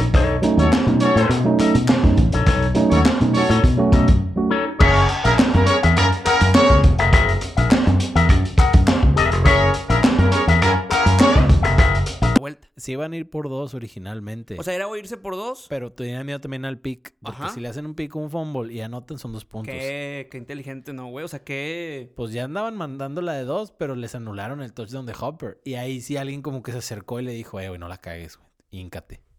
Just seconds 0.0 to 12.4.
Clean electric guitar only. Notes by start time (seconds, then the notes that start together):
0.02 muted clean electric guitar stroke
0.15 D#4 A4 C#5
0.43 muted clean electric guitar stroke
0.58 D#4 A4 C#5
0.73 muted clean electric guitar stroke
0.89 muted clean electric guitar stroke
1.16 D#4 A4 C#5
1.30 muted clean electric guitar stroke
1.59 D#4 A4 D#5
1.75 muted clean electric guitar stroke
1.88 muted clean electric guitar stroke
2.05 muted clean electric guitar stroke
2.33 D#4 A4 C#5
2.46 D#4 A4 C#5
2.76 muted clean electric guitar stroke
2.92 D#4 A4 C#5
3.06 muted clean electric guitar stroke
3.20 muted clean electric guitar stroke
3.49 D#4 A4 C#5
3.63 muted clean electric guitar stroke
3.92 D#4 A4 D#5
4.08 muted clean electric guitar stroke
4.37 muted clean electric guitar stroke
4.50 D#4 A4 C#5
4.66 muted clean electric guitar stroke
4.79 G#4 A#4 E5
5.09 muted clean electric guitar stroke
5.24 G#4 A#4 E5
5.38 muted clean electric guitar stroke
5.54 muted clean electric guitar stroke
5.83 G#4 A#4 E5
5.97 muted clean electric guitar stroke
6.25 G#4 A#4 F#5
6.41 muted clean electric guitar stroke
6.55 muted clean electric guitar stroke
6.71 muted clean electric guitar stroke
6.99 G#4 A#4 E5
7.13 G#4 A#4 E5
7.42 muted clean electric guitar stroke
7.57 G#4 A#4 E5
7.71 muted clean electric guitar stroke
7.86 muted clean electric guitar stroke
8.15 G#4 A#4 E5
8.29 muted clean electric guitar stroke
8.58 G#4 A#4 F#5
8.74 muted clean electric guitar stroke
9.03 muted clean electric guitar stroke
9.16 G#4 A#4 E5
9.31 muted clean electric guitar stroke
9.45 G#4 A#4 E5
9.74 muted clean electric guitar stroke
9.89 G#4 A#4 E5
10.03 muted clean electric guitar stroke
10.19 muted clean electric guitar stroke
10.48 G#4 A#4 E5
10.61 muted clean electric guitar stroke
10.90 G#4 A#4 F#5
11.05 muted clean electric guitar stroke
11.20 muted clean electric guitar stroke
11.35 muted clean electric guitar stroke
11.62 G#4 A#4 E5
11.78 G#4 A#4 E5
12.06 muted clean electric guitar stroke
12.22 G#4 A#4 E5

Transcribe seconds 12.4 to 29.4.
vuelta. Se iban a ir por dos originalmente. O sea, era o irse por dos. pero tenían miedo también al pick. Porque Ajá. si le hacen un pick o un fumble y anotan, son dos puntos. Qué, qué inteligente, ¿no, güey? O sea, qué... Pues ya andaban mandando la de dos, pero les anularon el touchdown de Hopper. Y ahí sí alguien como que se acercó y le dijo, eh, güey, no la cagues, güey. Híncate.